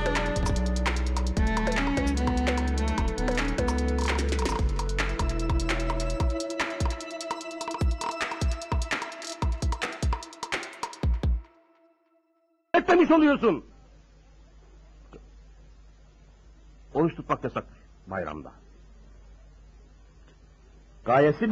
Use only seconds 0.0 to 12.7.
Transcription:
Already playing: analog synth bass E1, ambient pad F#3 E4 G#4 D5, cello D4
0.06 closed hi-hat, percussion blips
0.16 clap, closed hi-hat, percussion blips
0.26 closed hi-hat
0.36 analog synth bass D1, kick, closed hi-hat
0.43 kick, closed hi-hat, cabasa, percussion blips
0.49 kick
0.56 analog synth bass B1, closed hi-hat
0.66 closed hi-hat
0.76 closed hi-hat
0.86 clap, closed hi-hat, percussion blips
0.96 closed hi-hat
1.07 closed hi-hat
1.17 closed hi-hat, percussion blips
1.27 closed hi-hat
1.37 analog synth bass D#1, cello A3, kick, closed hi-hat
1.47 closed hi-hat
1.57 ambient pad D#4, closed hi-hat, percussion blips
1.66 ambient pad A4 B4, closed hi-hat, percussion blips
1.72 closed hi-hat
1.77 cello C#4, clap
1.87 percussion blips
1.97 analog synth bass C#2, kick, closed hi-hat, percussion blips
2.07 cabasa
2.17 cello B3, closed hi-hat
2.27 kick, closed hi-hat, percussion blips
2.37 closed hi-hat
2.48 clap, closed hi-hat, percussion blips
2.58 closed hi-hat, percussion blips
2.68 closed hi-hat
2.78 cello A3, closed hi-hat
2.88 closed hi-hat
2.98 analog synth bass D#1, kick, closed hi-hat, percussion blips
3.08 closed hi-hat
3.18 analog synth bass D#1, cello B3, closed hi-hat
3.28 closed hi-hat, percussion blips
3.31 closed hi-hat
3.35 cello C#4, clap, closed hi-hat
3.38 closed hi-hat
3.42 closed hi-hat
3.45 closed hi-hat
3.48 closed hi-hat
3.58 analog synth bass C#2, cello B3, kick, closed hi-hat, percussion blips
3.68 closed hi-hat, cabasa, percussion blips
3.78 closed hi-hat
3.88 closed hi-hat
3.99 closed hi-hat, percussion blips
4.01 closed hi-hat, percussion blips
4.04 closed hi-hat, percussion blips
4.06 clap, closed hi-hat, percussion blips
4.12 percussion blips
4.15 snare, closed hi-hat, cabasa, percussion blips
4.29 snare, closed hi-hat
4.39 analog synth bass B1, closed hi-hat, percussion blips
4.42 snare, percussion blips
4.46 analog synth bass G#1, closed hi-hat, cabasa, percussion blips
4.49 percussion blips
4.52 percussion blips
4.56 analog synth bass F#1, synth texture E4 E5, kick, closed hi-hat, percussion blips
4.69 ambient pad E4, closed hi-hat
4.79 closed hi-hat, percussion blips
4.89 closed hi-hat
4.99 clap, closed hi-hat
5.09 closed hi-hat
5.19 analog synth bass E1, kick, closed hi-hat, percussion blips
5.27 ambient pad C#5, closed hi-hat
5.40 closed hi-hat
5.50 kick, closed hi-hat, percussion blips
5.60 closed hi-hat
5.70 clap, closed hi-hat
5.80 closed hi-hat
5.90 closed hi-hat, percussion blips
6.00 closed hi-hat
6.10 closed hi-hat
6.20 kick, closed hi-hat, percussion blips
6.30 closed hi-hat
6.40 closed hi-hat
6.50 closed hi-hat
6.60 clap, closed hi-hat, percussion blips
6.70 closed hi-hat
6.80 kick, closed hi-hat
6.85 percussion blips
6.90 closed hi-hat
7.01 closed hi-hat
7.11 closed hi-hat
7.21 closed hi-hat
7.31 closed hi-hat, percussion blips
7.41 closed hi-hat
7.51 closed hi-hat
7.61 closed hi-hat, percussion blips
7.68 closed hi-hat, percussion blips
7.74 percussion blips
7.81 kick, closed hi-hat
7.91 closed hi-hat
8.01 closed hi-hat, percussion blips
8.04 percussion blips
8.06 percussion blips
8.09 closed hi-hat, percussion blips
8.21 clap, closed hi-hat
8.31 closed hi-hat, percussion blips
8.41 kick, closed hi-hat
8.52 closed hi-hat
8.62 closed hi-hat
8.72 kick, percussion blips
8.82 closed hi-hat
8.92 clap, closed hi-hat
9.02 closed hi-hat, percussion blips
9.12 closed hi-hat
9.22 closed hi-hat
9.25 closed hi-hat
9.27 closed hi-hat
9.30 closed hi-hat
9.32 closed hi-hat
9.42 kick, closed hi-hat, percussion blips
9.52 closed hi-hat
9.62 kick, closed hi-hat
9.72 closed hi-hat, percussion blips
9.82 clap, closed hi-hat
9.93 closed hi-hat
10.03 kick, closed hi-hat
10.13 percussion blips
10.23 closed hi-hat
10.33 closed hi-hat
10.43 closed hi-hat, percussion blips
10.53 clap, closed hi-hat
10.63 closed hi-hat
10.73 closed hi-hat
10.83 closed hi-hat, percussion blips
10.93 closed hi-hat
11.03 kick
11.23 kick

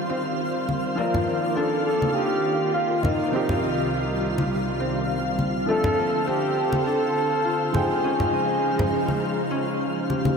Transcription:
Already playing: string machine D#3 G3 F4 C5, grand piano F3 D#4 G4 C5, harp C#4 D#4 F4, synth texture F4 F5
0.10 harp C4
0.69 high conga
0.95 grand piano F3 C4 D5, harp A#3, string machine A#3 D5, flugelhorn F4
0.99 grand piano D#3 A#4
1.14 low conga
1.27 harp C4
1.56 harp D4, flugelhorn A4
1.85 flugelhorn A4
2.02 high conga
2.15 harp D#4, flugelhorn G4
2.74 harp F4, flugelhorn F4
3.03 harp A#3, flugelhorn D#4, high conga, low conga
3.31 string machine C2 G3, grand piano C3 F3 A#3 C4, harp C4
3.35 grand piano D#4 G4
3.49 low conga
3.62 harp D#4
4.38 high conga
4.80 harp C4
5.39 high conga
5.66 string machine D3 A4 C5, grand piano F3 C4, harp A3, flugelhorn A4
5.70 grand piano D4 A4
5.84 low conga
5.98 harp A#3
6.27 harp C4, flugelhorn G4
6.73 high conga
6.86 harp D4, flugelhorn A4
7.45 harp F4
7.72 string machine C#3 F3 G#3 D#4, grand piano F3 D#4 C5, harp C4, flugelhorn G#4, high conga, low conga
7.77 grand piano G5
8.04 harp C#4
8.20 low conga
8.33 harp D#4
8.79 low conga
9.08 high conga
9.51 harp C#4
10.10 harp G4, high conga
10.25 high conga

